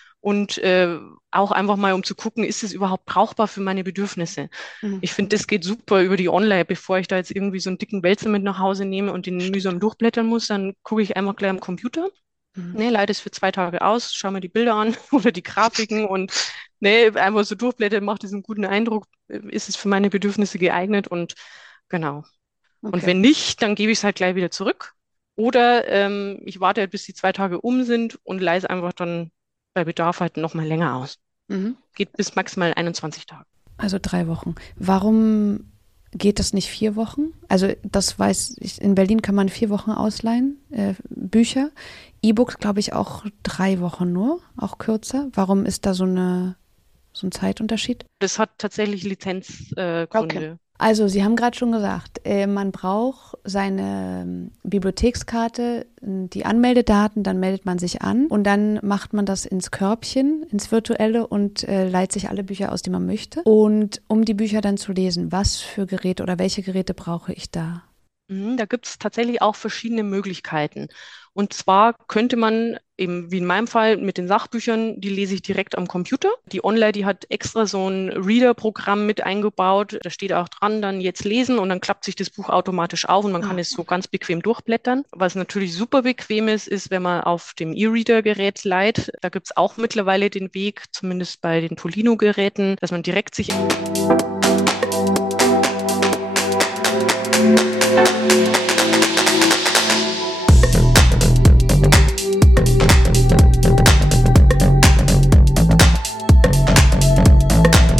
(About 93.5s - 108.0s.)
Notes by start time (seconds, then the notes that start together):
Already playing: G3 E4 G4 B4 E5 G5 A5 B5, riser
93.71 kick, clap, closed hi-hat
93.86 closed hi-hat
93.95 open hi-hat
94.10 B3 E4 G4
94.19 kick, closed hi-hat
94.44 B3 E4 G4, clap, open hi-hat
94.58 closed hi-hat
94.68 E5, kick, clap, closed hi-hat
94.83 cross-stick, closed hi-hat
94.92 open hi-hat
95.07 closed hi-hat
95.16 kick, closed hi-hat
95.31 closed hi-hat
95.40 B3 E4 G4, clap, open hi-hat
95.64 kick, clap, closed hi-hat
95.79 closed hi-hat
95.89 open hi-hat
96.04 clap
96.13 kick, closed hi-hat
96.37 clap, open hi-hat
96.52 closed hi-hat
96.61 A3 F#4 C5, kick, clap, closed hi-hat
96.76 closed hi-hat
96.85 clap, open hi-hat
97.00 closed hi-hat
97.10 kick, clap, closed hi-hat
97.25 closed hi-hat
97.34 clap, open hi-hat
97.58 kick, clap, closed hi-hat
97.73 closed hi-hat
97.82 clap, open hi-hat
97.97 C4 F#4 A4
98.07 kick, clap, closed hi-hat
98.31 clap, open hi-hat
98.36 A5
98.46 closed hi-hat
98.55 E4, kick, clap, closed hi-hat
98.70 clap, closed hi-hat
98.79 clap, open hi-hat
98.94 clap, closed hi-hat
99.03 kick, clap, closed hi-hat
99.18 clap, closed hi-hat
99.28 clap, open hi-hat
99.43 clap, open hi-hat
99.52 kick, clap, closed hi-hat
99.67 clap, closed hi-hat
99.76 clap, open hi-hat
99.91 clap
100.48 E1 G3 E4 G4 B4, kick, closed hi-hat, crash
100.63 cross-stick, closed hi-hat
100.73 open hi-hat
100.97 E1, kick, clap, closed hi-hat
101.12 E1, closed hi-hat
101.21 E1, open hi-hat
101.36 closed hi-hat
101.45 kick, closed hi-hat
101.60 closed hi-hat
101.69 G1, open hi-hat
101.84 closed hi-hat
101.93 kick, clap, closed hi-hat
102.08 closed hi-hat
102.18 open hi-hat
102.24 G5
102.33 closed hi-hat
102.42 kick, closed hi-hat
102.57 E1, cross-stick, closed hi-hat
102.66 open hi-hat
102.81 E1, clap
102.90 kick, clap, closed hi-hat
103.05 E1, closed hi-hat
103.15 open hi-hat
103.29 closed hi-hat
103.39 E1, kick, closed hi-hat
103.54 closed hi-hat
103.63 open hi-hat
103.78 E1, closed hi-hat
103.87 G1, kick, clap, closed hi-hat
104.02 closed hi-hat
104.11 E1, open hi-hat
104.26 closed hi-hat
104.36 F#1 A3 F#4 C5, kick, closed hi-hat
104.51 cross-stick, closed hi-hat
104.60 open hi-hat
104.79 A5
104.84 F#1, kick, clap, closed hi-hat
104.99 F#1, closed hi-hat
105.08 F#1, open hi-hat
105.23 closed hi-hat
105.32 kick, closed hi-hat
105.47 closed hi-hat
105.56 A1, open hi-hat
105.63 E5
105.71 closed hi-hat
105.80 kick, clap, closed hi-hat
105.95 closed hi-hat
106.05 open hi-hat
106.20 closed hi-hat
106.29 B4, kick, closed hi-hat
106.44 F#1, cross-stick, closed hi-hat
106.53 open hi-hat
106.68 F#1, clap
106.77 kick, clap, closed hi-hat
106.92 F#1, closed hi-hat
107.01 open hi-hat
107.16 closed hi-hat
107.26 F#1, kick, closed hi-hat
107.41 closed hi-hat
107.50 A1, open hi-hat
107.65 cross-stick, closed hi-hat
107.74 kick, clap, closed hi-hat
107.89 E1, closed hi-hat